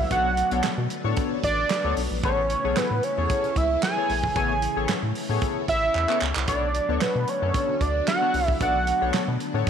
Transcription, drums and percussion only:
0.11 kick loud
0.11 closed hi-hat loud
0.37 closed hi-hat medium
0.51 closed hi-hat medium
0.64 snare loud
0.64 clap loud
0.64 closed hi-hat medium
0.90 closed hi-hat medium
1.17 kick loud
1.17 closed hi-hat loud
1.44 kick medium
1.44 closed hi-hat medium
1.70 snare loud
1.70 clap medium
1.70 closed hi-hat medium
1.97 open hi-hat medium
2.23 kick loud
2.23 closed hi-hat loud
2.50 closed hi-hat medium
2.76 snare loud
2.76 clap loud
2.76 closed hi-hat medium
3.03 closed hi-hat medium
3.30 kick loud
3.30 closed hi-hat medium
3.44 closed hi-hat soft
3.56 kick loud
3.56 closed hi-hat medium
3.82 snare loud
3.82 clap medium
3.82 closed hi-hat medium
4.10 open hi-hat medium
4.24 kick loud
4.36 kick loud
4.36 closed hi-hat loud
4.62 closed hi-hat medium
4.89 snare loud
4.89 clap loud
4.89 closed hi-hat medium
5.15 open hi-hat medium
5.42 kick loud
5.42 closed hi-hat medium
5.68 kick medium
5.68 closed hi-hat medium
5.95 clap medium
6.09 clap medium
6.22 clap loud
6.36 clap loud
6.48 kick loud
6.48 closed hi-hat loud
6.75 closed hi-hat medium
7.01 snare loud
7.01 clap medium
7.01 closed hi-hat loud
7.28 closed hi-hat medium
7.54 kick loud
7.54 closed hi-hat loud
7.81 kick medium
7.81 closed hi-hat medium
8.07 snare loud
8.07 clap medium
8.07 closed hi-hat medium
8.34 open hi-hat medium
8.48 kick medium
8.61 kick loud
8.61 closed hi-hat loud
8.87 closed hi-hat medium
9.14 snare loud
9.14 clap medium
9.14 closed hi-hat medium
9.40 closed hi-hat medium

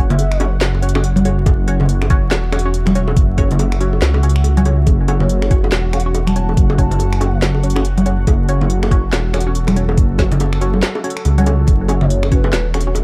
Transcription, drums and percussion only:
0.10 closed hi-hat soft
0.10 low conga loud
0.19 closed hi-hat medium
0.19 high bongo soft
0.32 finger snap medium
0.40 closed hi-hat medium
0.40 high bongo medium
0.61 snare loud
0.61 clap medium
0.61 closed hi-hat medium
0.75 high bongo medium
0.83 closed hi-hat soft
0.89 closed hi-hat medium
0.95 finger snap medium
0.95 high bongo medium
1.04 closed hi-hat medium
1.16 closed hi-hat soft
1.16 high conga loud
1.25 closed hi-hat medium
1.25 high bongo medium
1.46 kick loud
1.46 closed hi-hat medium
1.46 high bongo medium
1.68 closed hi-hat medium
1.80 high bongo medium
1.80 low conga medium
1.89 closed hi-hat medium
2.02 finger snap medium
2.02 high bongo medium
2.10 kick loud
2.10 closed hi-hat medium
2.31 snare loud
2.31 clap medium
2.31 closed hi-hat medium
2.31 high bongo soft
2.52 finger snap medium
2.52 closed hi-hat soft
2.52 high bongo medium
2.59 closed hi-hat medium
2.74 closed hi-hat medium
2.86 finger snap medium
2.86 closed hi-hat soft
2.86 high bongo medium
2.86 high conga loud
2.95 closed hi-hat medium
3.08 high bongo medium
3.17 kick loud
3.17 closed hi-hat medium
3.38 kick medium
3.38 closed hi-hat soft
3.38 high bongo soft
3.51 closed hi-hat soft
3.51 low conga medium
3.59 closed hi-hat medium
3.59 high bongo medium
3.72 finger snap medium
3.81 closed hi-hat medium
3.93 high bongo medium
4.02 snare loud
4.02 clap medium
4.02 closed hi-hat medium
4.14 high bongo medium
4.23 closed hi-hat soft
4.29 closed hi-hat medium
4.36 finger snap medium
4.44 closed hi-hat medium
4.44 high bongo soft
4.57 closed hi-hat soft
4.57 high conga medium
4.65 closed hi-hat medium
4.65 high bongo medium
4.86 kick loud
4.86 closed hi-hat medium
4.86 high bongo soft
5.08 closed hi-hat medium
5.08 high bongo medium
5.20 low conga medium
5.29 closed hi-hat medium
5.42 finger snap medium
5.42 high bongo medium
5.51 kick loud
5.51 closed hi-hat medium
5.64 high bongo medium
5.72 snare loud
5.72 clap medium
5.72 closed hi-hat medium
5.93 finger snap medium
5.93 closed hi-hat soft
5.93 high bongo soft
6.00 closed hi-hat medium
6.15 closed hi-hat medium
6.15 high bongo medium
6.27 finger snap medium
6.27 closed hi-hat soft
6.27 high conga medium
6.36 closed hi-hat medium
6.49 high bongo medium
6.57 kick loud
6.57 closed hi-hat medium
6.70 high bongo medium
6.78 kick medium
6.78 closed hi-hat medium
6.91 closed hi-hat soft
6.91 low conga medium
6.99 closed hi-hat medium
6.99 high bongo medium
7.13 finger snap medium
7.21 closed hi-hat medium
7.21 high bongo medium
7.42 snare loud
7.42 clap medium
7.42 closed hi-hat medium
7.54 high bongo medium
7.63 closed hi-hat soft
7.70 closed hi-hat medium
7.76 finger snap medium
7.76 high bongo medium
7.85 closed hi-hat medium
7.98 closed hi-hat soft
7.98 high conga loud
8.06 closed hi-hat medium
8.06 high bongo medium
8.27 kick loud
8.27 closed hi-hat medium
8.27 high bongo medium
8.49 closed hi-hat medium
8.61 high bongo medium
8.61 low conga medium
8.70 closed hi-hat medium
8.83 finger snap medium
8.83 high bongo medium
8.91 kick loud
8.91 closed hi-hat medium
9.13 snare loud
9.13 clap medium
9.13 closed hi-hat medium
9.13 high bongo medium
9.33 finger snap medium
9.33 closed hi-hat medium
9.33 high bongo medium
9.40 closed hi-hat medium
9.55 closed hi-hat medium
9.67 finger snap medium
9.67 closed hi-hat soft
9.67 high bongo medium
9.67 high conga medium
9.76 closed hi-hat medium
9.89 high bongo medium
9.98 kick loud
9.98 closed hi-hat medium
10.18 kick medium
10.18 snare medium
10.18 closed hi-hat medium
10.18 high bongo medium
10.32 closed hi-hat soft
10.32 low conga medium
10.40 closed hi-hat medium
10.40 high bongo medium
10.53 finger snap medium
10.61 closed hi-hat medium
10.74 high bongo medium
10.74 high conga medium
10.83 snare loud
10.83 clap medium
10.83 closed hi-hat medium
10.95 high bongo medium
11.04 closed hi-hat medium
11.10 closed hi-hat medium
11.17 finger snap medium
11.25 closed hi-hat medium
11.25 high bongo medium
11.38 closed hi-hat soft
11.38 high conga medium
11.46 closed hi-hat medium
11.46 high bongo medium
11.67 kick loud
11.67 closed hi-hat medium
11.67 high bongo soft
11.88 closed hi-hat medium
11.88 high bongo medium
12.01 low conga loud
12.10 closed hi-hat medium
12.23 finger snap medium
12.23 high bongo medium
12.32 kick loud
12.32 closed hi-hat medium
12.44 high bongo medium
12.53 snare loud
12.53 clap medium
12.53 closed hi-hat medium
12.74 finger snap medium
12.74 closed hi-hat medium
12.74 high bongo medium
12.81 closed hi-hat medium
12.95 closed hi-hat medium
12.95 high bongo medium

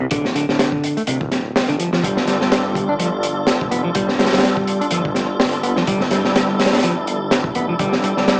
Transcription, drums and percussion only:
0.11 kick loud
0.11 closed hi-hat medium
0.25 snare medium
0.36 closed hi-hat medium
0.49 snare soft
0.59 snare loud
0.59 closed hi-hat medium
0.72 kick medium
0.83 closed hi-hat medium
0.97 closed hi-hat soft
1.07 closed hi-hat medium
1.21 kick medium
1.32 snare medium
1.32 closed hi-hat medium
1.56 snare loud
1.56 open hi-hat medium
1.69 closed hi-hat soft
1.80 closed hi-hat medium
1.93 snare soft
2.04 kick loud
2.04 closed hi-hat loud
2.17 snare soft
2.27 snare soft
2.27 closed hi-hat medium
2.41 snare soft
2.52 snare loud
2.52 closed hi-hat medium
2.75 kick medium
2.75 closed hi-hat medium
3.00 closed hi-hat medium
3.23 closed hi-hat medium
3.47 snare loud
3.47 closed hi-hat medium
3.61 kick loud
3.72 closed hi-hat medium
3.95 kick loud
3.95 closed hi-hat loud
4.09 snare soft
4.19 snare medium
4.19 closed hi-hat medium
4.25 snare medium
4.25 closed hi-hat medium
4.33 snare medium
4.33 closed hi-hat medium
4.38 snare medium
4.38 closed hi-hat medium
4.43 snare loud
4.43 closed hi-hat medium
4.57 kick medium
4.67 closed hi-hat medium
4.81 closed hi-hat soft
4.91 closed hi-hat medium
5.05 kick medium
5.15 snare soft
5.15 closed hi-hat medium
5.40 snare loud
5.40 open hi-hat medium
5.53 closed hi-hat soft
5.63 closed hi-hat medium
5.76 snare soft
5.87 kick loud
5.87 closed hi-hat medium
6.00 snare soft
6.11 snare soft
6.11 closed hi-hat medium
6.25 snare soft
6.35 snare loud
6.35 closed hi-hat medium
6.59 snare medium
6.59 closed hi-hat medium
6.65 snare loud
6.65 closed hi-hat medium
6.73 snare medium
6.73 closed hi-hat medium
6.78 snare medium
6.78 closed hi-hat medium
6.83 closed hi-hat medium
7.07 closed hi-hat medium
7.31 snare loud
7.31 closed hi-hat medium
7.44 kick loud
7.55 closed hi-hat medium
7.79 kick loud
7.79 closed hi-hat medium
7.93 snare medium
8.04 closed hi-hat medium
8.17 snare soft
8.28 snare loud
8.28 closed hi-hat medium

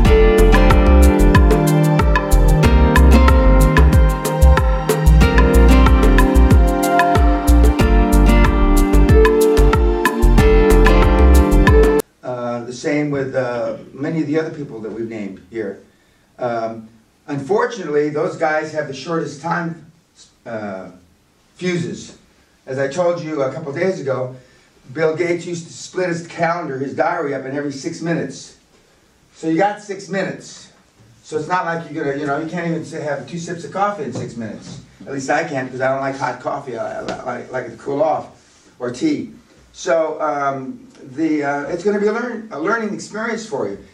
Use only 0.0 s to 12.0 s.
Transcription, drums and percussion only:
0.05 kick loud
0.05 shaker soft
0.38 high bongo medium
0.38 shaker medium
0.54 low woodblock medium
0.54 shaker soft
0.70 kick loud
0.70 cross-stick loud
0.70 shaker soft
0.86 high bongo soft
1.03 shaker medium
1.19 shaker soft
1.35 kick loud
1.35 low woodblock medium
1.35 shaker soft
1.51 high bongo medium
1.51 shaker soft
1.68 shaker medium
1.84 shaker soft
1.99 kick loud
1.99 cross-stick loud
1.99 high bongo medium
1.99 shaker soft
2.16 low woodblock medium
2.32 shaker medium
2.48 shaker soft
2.64 kick loud
2.64 high bongo medium
2.64 shaker soft
2.96 low woodblock medium
2.96 shaker medium
3.12 high bongo soft
3.12 shaker soft
3.28 kick loud
3.28 cross-stick loud
3.28 shaker soft
3.61 shaker medium
3.77 high bongo medium
3.77 low woodblock medium
3.77 shaker soft
3.93 kick loud
3.93 shaker soft
4.10 shaker soft
4.25 high bongo medium
4.25 shaker medium
4.42 shaker soft
4.57 kick loud
4.57 cross-stick loud
4.57 low woodblock medium
4.57 shaker soft
4.89 high bongo medium
4.89 shaker medium
5.07 shaker soft
5.22 kick loud
5.22 shaker soft
5.38 high bongo medium
5.38 low woodblock medium
5.54 shaker medium
5.71 shaker soft
5.86 kick loud
5.86 cross-stick loud
5.86 shaker soft
6.03 high bongo medium
6.03 shaker soft
6.18 low woodblock medium
6.18 shaker medium
6.35 shaker soft
6.51 kick loud
6.51 high bongo medium
6.51 shaker soft
6.68 shaker soft
6.83 shaker medium
6.99 low woodblock medium
6.99 shaker soft
7.15 kick loud
7.15 cross-stick medium
7.15 high bongo medium
7.15 shaker soft
7.48 shaker medium
7.64 high bongo medium
7.64 shaker soft
7.80 kick loud
7.80 high bongo medium
7.80 shaker soft
8.13 shaker medium
8.29 shaker soft
8.44 kick loud
8.44 cross-stick medium
8.44 high bongo medium
8.44 low woodblock medium
8.44 shaker soft
8.77 shaker medium
8.93 high bongo medium
8.93 shaker soft
9.09 kick loud
9.09 shaker soft
9.25 low woodblock medium
9.25 shaker soft
9.41 shaker medium
9.57 high bongo medium
9.57 shaker soft
9.73 kick loud
9.73 cross-stick loud
9.73 shaker soft
10.05 high bongo medium
10.05 low woodblock medium
10.05 shaker medium
10.22 shaker soft
10.38 kick loud
10.38 shaker soft
10.70 high bongo medium
10.70 shaker medium
10.86 low woodblock medium
10.86 shaker soft
11.02 kick loud
11.02 cross-stick medium
11.02 shaker soft
11.19 high bongo medium
11.35 shaker medium
11.52 shaker soft
11.67 kick loud
11.67 low woodblock medium
11.67 shaker soft
11.83 high bongo medium
11.83 shaker soft

